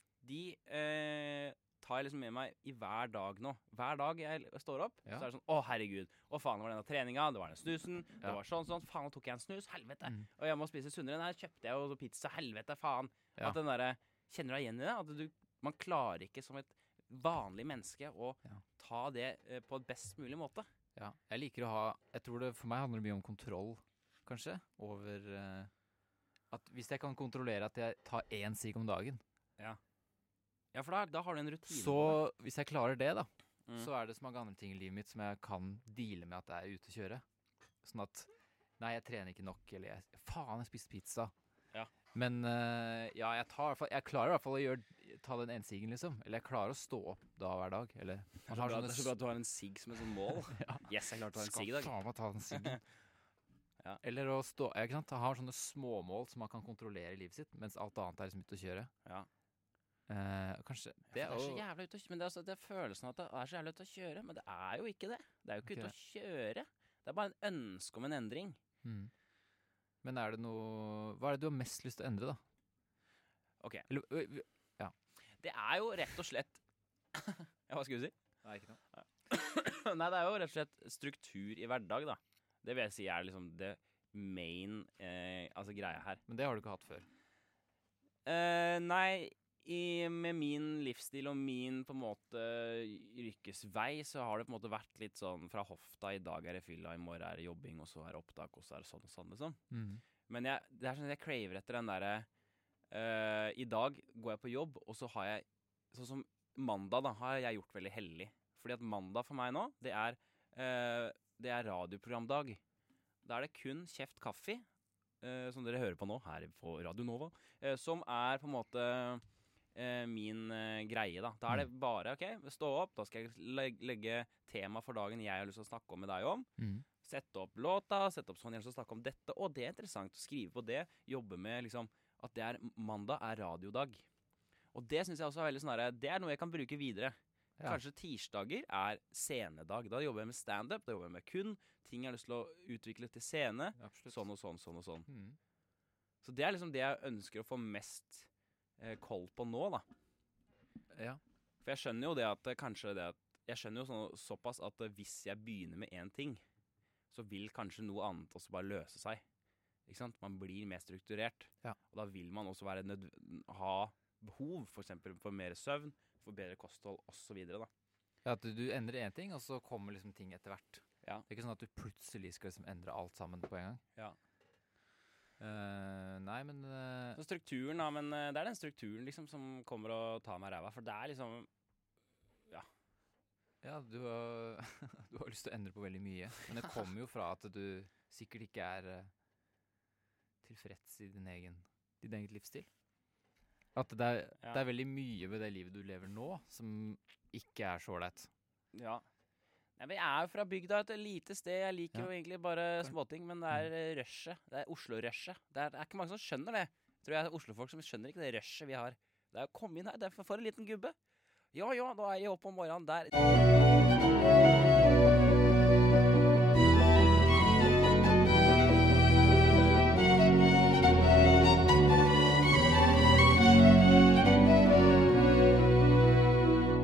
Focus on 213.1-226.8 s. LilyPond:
<<
  \new Staff \with { instrumentName = "Violin section" } { \time 4/4 \key b \minor \tempo 4 = 140 fis''8 e''8 fis''8. g''16 fis''8 e''8 fis''8 e''8 | d''8. cis''16 d''2~ d''8 r8 | b''8 a''8 b''8. cis'''16 b''8 a''8 b''8 a''8 | g''8. fis''16 g''2~ g''8 r8 |
fis''8 e''8 fis''8. g''16 fis''8 e''8 fis''8 ais''8 | b''8 a''8 b''8. cis'''16 b''8 a''8 b''8 cis'''8 | fis''8 e''8 fis''8. g''16 fis''8 e''8 d''8 cis''8 | cis''4 b'2~ b'8 r8 | }
  \new Staff \with { instrumentName = "Violin section" } { \time 4/4 \key b \minor << { b'8 d''8 b'8 d''8 ais'8 cis''8 ais'8 cis''8 | b'8 d''8 b'8 d''8 b'8 d''8 b'8 d''8 | b'8 e''8 b'8 e''8 b'8 dis''8 b'8 dis''8 | b'8 e''8 b'8 e''8 b'8 e''8 b'8 e''8 |
ais'1 | b'2 cis''2 | cis''4 cis''4 b'4 ais'4 | b'4 b'2~ b'8 r8 | } \\ { d'8 fis'8 d'8 fis'8 e'8 fis'8 e'8 fis'8 | d'8 fis'8 d'8 fis'8 d'8 fis'8 d'8 fis'8 | e'8 g'8 e'8 g'8 fis'8 a'8 fis'8 a'8 | e'8 g'8 e'8 g'8 e'8 g'8 e'8 g'8 |
fis'1~ | fis'2 g'2 | fis'4 fis'4 d'4 fis'4 | fis'4 fis'2~ fis'8 r8 | } >> }
  \new Staff \with { instrumentName = "Viola section" } { \time 4/4 \key b \minor << { d'8 b8 d'8 b8 e'8 cis'8 e'8 cis'8 | d'8 b8 d'8 b8 d'8 b8 d'8 b8 | e'8 g'8 e'8 g'8 dis'8 fis'8 dis'8 fis'8 | e'8 g'8 e'8 g'8 e'8 g'8 e'8 g'8 |
cis'1 | d'2 cis'2 | cis'4 cis'4 d'8 e'8 fis'4 | fis'4 e'8 d'8 e'8. fis'16 e'8 d'8 | } \\ { d8 fis8 d8 fis8 e8 fis8 e8 fis8 | fis8 b8 fis8 b8 fis8 b8 fis8 b8 | g8 b8 g8 b8 a8 b8 a8 b8 | g8 b8 g8 b8 g8 b8 g8 b8 |
fis1~ | fis2 b2 | ais4 ais4 b4 cis'4 | d'4 r2. | } >> }
  \new Staff \with { instrumentName = "Cello section" } { \clef bass \time 4/4 \key b \minor b,2 cis2 | b,1 | e,2 fis,2 | e,1 |
fis,2 e,2 | d,2 e,2 | fis,2 g,4 fis,4 | b,2.~ b,8 r8 | }
  \new Staff \with { instrumentName = "Double bass section" } { \clef bass \time 4/4 \key b \minor b,,2 cis,2 | b,,1 | e,,2 fis,,2 | e,,1 |
fis,,2 e,,2 | d,2 e,,2 | fis,,2 g,,4 fis,,4 | b,,2.~ b,,8 r8 | }
>>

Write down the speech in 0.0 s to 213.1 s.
de eh, tar jeg liksom med meg i hver dag nå. Hver dag jeg står opp, Ja. så er det sånn Å, herregud. Å, faen, det var denne treninga. Det var den snusen. Det var sånn, sånn. Faen, nå tok jeg en snus. Helvete. Mm. Og jeg må spise sunnere. Nei, kjøpte jeg jo pizza. Helvete, faen. Ja. At den derre Kjenner du deg igjen i det? At du Man klarer ikke som et vanlig menneske å Ja. ta det eh, på et best mulig måte. Ja, jeg liker å ha Jeg tror det for meg handler det mye om kontroll, kanskje. Over uh, At hvis jeg kan kontrollere at jeg tar én sigg om dagen, Ja. Ja, for da, da har du en rutine. Så hvis jeg klarer det, da, Mm. så er det så mange andre ting i livet mitt som jeg kan deale med at jeg er ute å kjøre. Sånn at Nei, jeg trener ikke nok, eller jeg, Faen, jeg spiste pizza. Men uh, ja, jeg, tar, jeg klarer i hvert fall å gjøre, ta den ensigen, liksom. Eller jeg klarer å stå opp da hver dag. Eller Det er bra, det er så bra at du har en sigg som et sånt mål. Ja. Yes, jeg klarte å ta en sigg i dag. Skal faen meg ta den siggen. Ja. Eller å stå ja, ikke sant? Ha sånne småmål som man kan kontrollere i livet sitt, mens alt annet er liksom ute å kjøre. Ja. Uh, kanskje Det Det er, er så jævla ute å kjøre. Men det er, altså, det er følelsen av at det er så jævla ute å kjøre. Men det er jo ikke det. Det er jo ikke okay. ute å kjøre. Det er bare en ønske om en endring. mm. Men er det noe Hva er det du har mest lyst til å endre, da? Ok. Eller, ø, Det er jo rett og slett Ja, hva skulle du si? Nei, ikke noe. Nei, det er jo rett og slett struktur i hverdag, da. Det vil jeg si er liksom det main eh, altså greia her. Men det har du ikke hatt før. Eh, nei, i, med min livsstil og min på en måte yrkesvei, så har det på en måte vært litt sånn fra hofta. I dag er det fylla, i morgen er det jobbing, og så er det opptak, og så er det sånn og sånn, liksom. Mm. Men jeg, det er sånn at jeg craver etter den derre uh, I dag går jeg på jobb, og så har jeg Sånn som mandag, da, har jeg gjort veldig hellig. Fordi at mandag for meg nå, det er uh, Det er radioprogramdag. Da er det kun Kjeft kaffe, uh, som dere hører på nå, her på Radio Nova, som er på en måte min eh, greie, da. Da er det bare OK, stå opp, da skal jeg legge, tema for dagen jeg har lyst til å snakke om med deg om. Mm. Sette opp låta, sette opp sånn, jeg har lyst til å snakke om dette. Og det er interessant å skrive på det. Jobbe med liksom at det er mandag er radiodag. Og det syns jeg også er veldig sånn Det er noe jeg kan bruke videre. Ja. Kanskje tirsdager er scenedag. Da jobber jeg med standup, da jobber jeg med kun ting jeg har lyst til å utvikle til scene. Absolutt. Sånn og sånn, sånn og sånn. Mm. Så det er liksom det jeg ønsker å få mest eh, koll på nå, da. Ja. For jeg skjønner jo det at eh, kanskje det at Jeg skjønner jo så, såpass at eh, hvis jeg begynner med én ting, så vil kanskje noe annet også bare løse seg. Ikke sant? Man blir mer strukturert. Ja. Og da vil man også være nødv ha behov for eksempel for mer søvn, for bedre kosthold osv. Ja, At du, du endrer én ting, og så kommer liksom ting etter hvert. Ja. Det er ikke sånn at du plutselig skal liksom endre alt sammen på en gang. Ja. Eh, nei, men uh... Så strukturen, da, men eh, det er den strukturen liksom som kommer og tar meg ræva. For det er liksom Ja, du har, du har lyst til å endre på veldig mye. Men det kommer jo fra at du sikkert ikke er tilfreds i din egen, din egen livsstil. At det er, Ja. det er veldig mye ved det livet du lever nå, som ikke er så ålreit. Ja. Nei, men jeg er jo fra bygda, et lite sted. Jeg liker Ja. jo egentlig bare småting, men det er eh, rushet. Det er Oslo-rushet. Det, er- det er ikke mange som skjønner det. Jeg Tror jeg er Oslo-folk som skjønner ikke det rushet vi har. Det er å komme inn her, det er for, for en liten gubbe. Ja ja, da er jeg oppe om morgenen der.